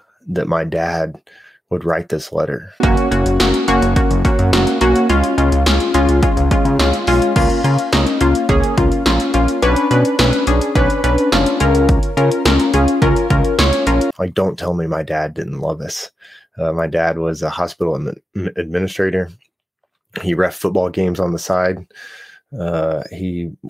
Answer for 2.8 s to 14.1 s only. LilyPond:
<<
  \new Staff \with { instrumentName = "Analog polysynth" } { \time 4/4 \key cis \mixolydian \tempo 4 = 106 <ais cis' fis'>8 <ais cis' fis'>8 <ais cis' fis'>8 <ais cis' fis'>8 <ais cis' fis'>8 <ais cis' fis'>8 <ais cis' fis'>8 <ais cis' fis'>8 | <gis cis' eis'>8 <gis cis' eis'>8 <gis cis' eis'>8 <gis cis' eis'>8 <gis cis' eis'>8 <gis cis' eis'>8 <gis cis' eis'>8 <gis cis' eis'>8 | <ais cis' eis'>8 <ais cis' eis'>8 <ais cis' dis'>8 <ais cis' eis'>8 <ais cis' gis'>8 <ais cis' eis'>8 <ais cis' eis'>8 <ais cis' eis'>8 | <cis' d' b'>8 <cis' d' b'>8 <cis' d' b'>8 <cis' d' gis'>8 <cis' d' b'>8 <cis' d' b'>8 <cis' d' eis'>8 <cis' eis' ais'>8~ |
<cis' eis' ais'>8 <cis' eis' ais'>8 <cis' eis' ais'>8 <cis' eis' gis'>8 <cis' eis' ais'>8 <cis' eis' ais'>8 <cis' eis' cis''>8 <cis' eis' ais'>8 | }
  \new Staff \with { instrumentName = "Analog synth bass" } { \clef bass \time 4/4 \key cis \mixolydian fis,,16 r16 fis,,16 fis,,16 fis,,16 r16 fis,,16 fis,,16 r16 fis,,16 r16 fis,16 fis,,16 r16 b,,16 r16 | cis,16 r16 cis,16 cis,16 cis,16 r16 cis,16 cis,16 r16 cis,16 r16 cis16 cis,16 r16 b,,16 r16 | cis,16 r16 cis16 r16 cis,16 r16 cis,16 r16 cis,16 r16 cis,16 r16 ais,,16 r16 ais,,16 r16 | b,,16 r16 b,16 r16 b,,16 r16 b,,16 r16 b,,16 r16 b,,16 r16 fis,,16 r16 cis,8~ |
cis,16 r16 cis16 r16 cis,16 r16 cis,16 r16 cis,16 r16 cis,16 r16 cis,16 r16 ais,,16 r16 | }
  \new DrumStaff \with { instrumentName = "Drums" } \drummode { \time 4/4 <hh bd>16 hh16 hh16 hh16 <hh sn>16 hh16 hh16 hh16 <hh bd>16 hh16 <hh bd>16 hh16 <hh sn>16 hh16 hh16 hh16 | hh16 hh16 hh16 hh16 <hh sn>16 hh16 hh16 hh16 <hh bd>16 hh16 <hh bd>16 hh16 <hh sn>16 hh16 hho16 hh16 | <cymc hh bd>16 hh16 hh16 hh16 <hh sn>16 hh16 hh16 hh16 <hh bd>16 hh16 <hh bd>16 hh16 <hh sn>16 hh16 hh16 hh16 | hh16 hh16 hh16 hh16 <hh sn>16 hh16 hh16 hh16 <hh bd>16 hh16 hh16 hh16 <hh sn>16 hh16 hh16 hh16 |
<hh bd>16 hh16 hh16 hh16 <hh sn>16 hh16 hh16 hh16 <hh bd>16 hh16 <hh bd>16 hh16 <hh sn>16 hh16 hh16 hh16 | }
>>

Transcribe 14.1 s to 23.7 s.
Like, don't tell me my dad didn't love us. Uh, my dad was a hospital administrator. He ref football games on the side. Uh, he